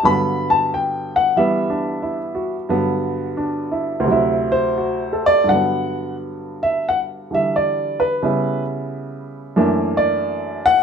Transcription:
upright piano
0.03 G2 D3 F#3 B3 B5
0.50 A5
0.74 G5
1.16 F#5
1.36 E3 G3 B3 E5
1.70 D4
2.03 E4
2.35 F#4
2.69 G2 D3 F#3 B3
3.37 D4
3.72 E4
4.00 D2
4.04 C3 F#3
4.11 E4
4.52 C5
4.78 F#4
5.13 A4
5.26 D5
5.44 G2 D3
5.49 F#3 F#5
5.54 B3
6.63 E5
6.89 F#5
7.31 D3 E3 G3 E5
7.56 D5
8.00 B4
8.23 C#3 G3 B3 E4
9.56 F#2 E3 A3 A#3 D4
9.97 D5
10.66 F#5

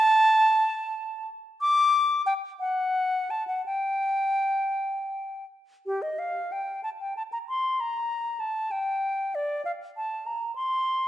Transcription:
flute
Already playing: A5
1.61 D6
2.26 G5
2.60 F#5
3.30 A5
3.47 F#5
3.66 G5
5.86 G4
6.02 D#5
6.19 F5
6.52 G5
6.83 A5
7.00 G5
7.17 A5
7.32 A#5
7.49 C6
7.80 A#5
8.40 A5
8.71 G5
9.35 D5
9.65 F5
9.97 A5
10.26 A#5
10.56 C6

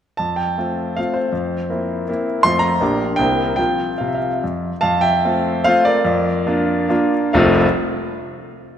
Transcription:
grand piano
0.17 F2 A5
0.36 G5
0.58 A3 C4 F4
0.96 A3 C4 F4 F5
1.14 C5
1.32 F2
1.70 A#3 C4 E4
2.09 A#3 C4 E4
2.43 F2 A3 C4 F4 C6
2.59 A#5
2.81 A#1 A#3 D4 G4
3.16 C2 A#3 C4 E4 G5
3.56 F3 C4 F4 G5
3.98 C3 F5
4.08 E5
4.15 F5
4.44 F2
4.81 F2 F5 A5
5.01 E5 G5
5.25 A3 C4 F4
5.64 A3 C4 F4 C5 F5
5.85 A#4 D5
6.05 F2
6.47 A#3 D4 F4
6.89 A#3 D4 F4
7.33 F1 C2 F3 A3 C4 F4 F5

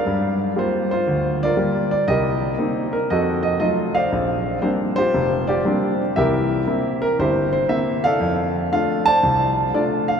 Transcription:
grand piano
Already playing: A#4 D5 F5
0.06 G2
0.56 G3 A#3 F4 C5
0.91 F4 C5
1.07 D2
1.43 F4 A#4 D5
1.57 G3 A#3 F4
1.91 D5
2.08 C2 G4 A#4 D#5
2.58 A#3 C4 D#4
2.93 A#4
3.10 F2 F#4 A4 D#5
3.43 D#5
3.60 F#3 A3 D#4 F4 D#5
3.95 C5 D5 F5
4.12 A#1
4.62 G3 A#3 C4 D4 C5
4.96 F4 G4 C5
5.15 F1
5.47 F4 G4 D5
5.65 G3 A#3 C4 D4
6.16 C2 E3 G4 A#4 E5
6.67 A#3 C4 E4
7.02 A#4
7.19 G1 E4 G4 C5
7.53 C5
7.69 A#3 C4 E4 E5
8.04 A4 D5 F5
8.20 F2
8.72 A3 D4 F4 F5
9.06 C5 D5 A5
9.23 C2
9.74 A3 D4 F4 D5
10.08 F5

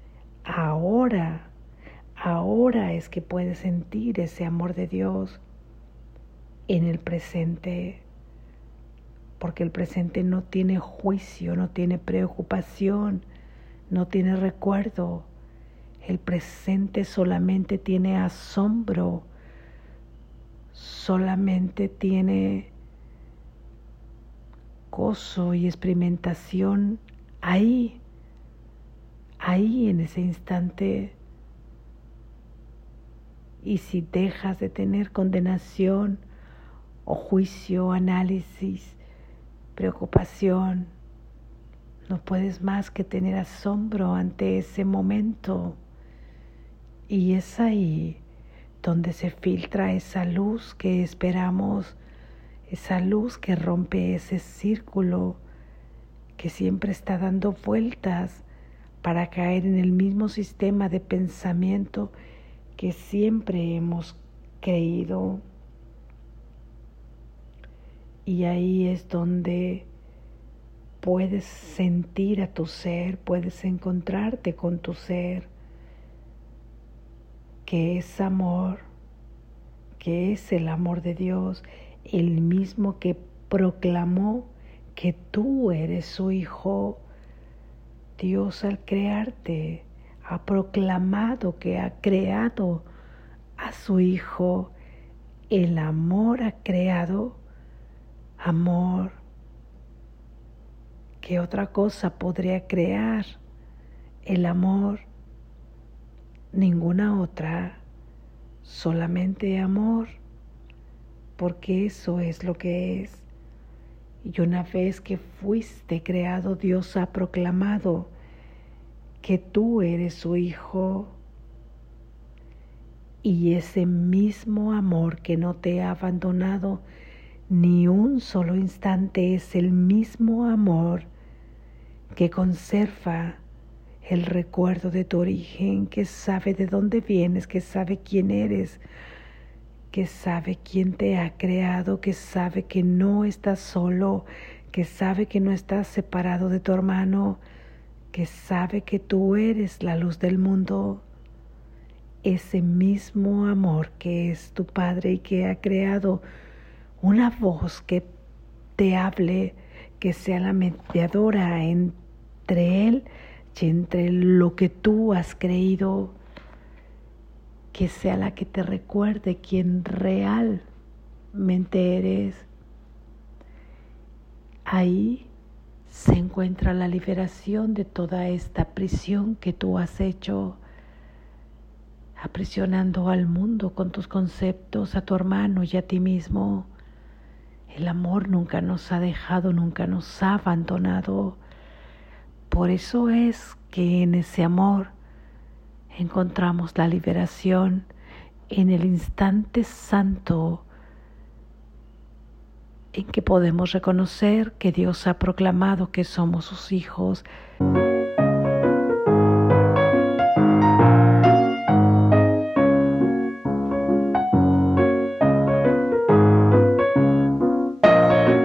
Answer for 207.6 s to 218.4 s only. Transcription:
upright piano
Already playing: F#1 F#2 F#5
207.75 A#3 C#4 F#4 C#5
208.18 C#2 C#3 D#5
208.45 C#5
208.63 B3 C#4 F4 B4
208.89 A#4
209.06 G#1 G#2 G#4
209.50 G#1 G#2 B4
209.76 C#5
209.92 B3 C#4 F4
210.19 F5
210.36 G#1 G#2
210.62 A#5
210.79 A#1 A#2
211.23 A#3 C#4 F#4 F5
211.68 G#1 G#2 F#5
212.12 C4 D#4 G#4 D#5
212.56 C#2 C#3 C#5
213.00 A#3 C#4 F#4
213.45 C#2 C#3
213.71 C#5
213.88 G#3 C#4 F4
214.15 F#5
214.33 F#1 F#2
214.77 A#3 C#4 F#4 C#5
215.21 C#2 C#3 D#5
215.47 C#5
215.64 B3 C#4 F4 B4
215.92 A#4
216.08 G#1 G#2 G#4
216.52 B3 C#4 F4 B4
216.79 C#5
216.95 C#2 C#3
217.40 B3 C#4 F4
217.83 A#1 A#2 D#5
218.10 C#5
218.27 A#3 C#4 F#4 C#5

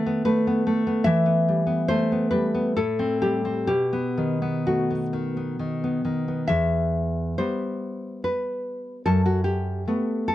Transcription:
nylon-string guitar
Already playing: D#3 A3 D#5
0.06 B3
0.25 A3 B4
0.47 B3
0.67 A3
0.87 B3
1.04 E3 E5
1.26 B3
1.49 G3
1.67 B3
1.88 A3 C5
2.12 B3
2.31 G3 B4
2.54 B3
2.77 A2 A4
2.99 C4
3.22 G3 G4
3.45 C4
3.67 B2 G4
3.93 B3
4.18 D#3
4.42 B3
4.67 A3 F#4
4.91 B3
5.13 D#3
5.37 B3
5.59 D#3
5.84 B3
6.05 D#3
6.28 B3
6.48 E2 E5
7.38 G3 B3 C5
8.24 B4
9.06 F#2 A4
9.26 F#4
9.44 G4
9.88 A3 B3
10.28 A4

